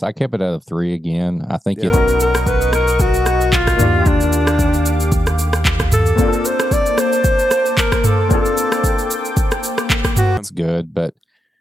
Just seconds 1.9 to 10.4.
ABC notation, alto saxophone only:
X:1
M:4/4
L:1/8
Q:"Swing 16ths" 1/4=113
K:Bb
V:1 name="Alto saxophone"
B ^A =B A ^F2 =F2 | D4 z3 A- | A c d c3 B A | A4 z3 _G |]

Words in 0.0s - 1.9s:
I kept it at a three again. I think Yeah.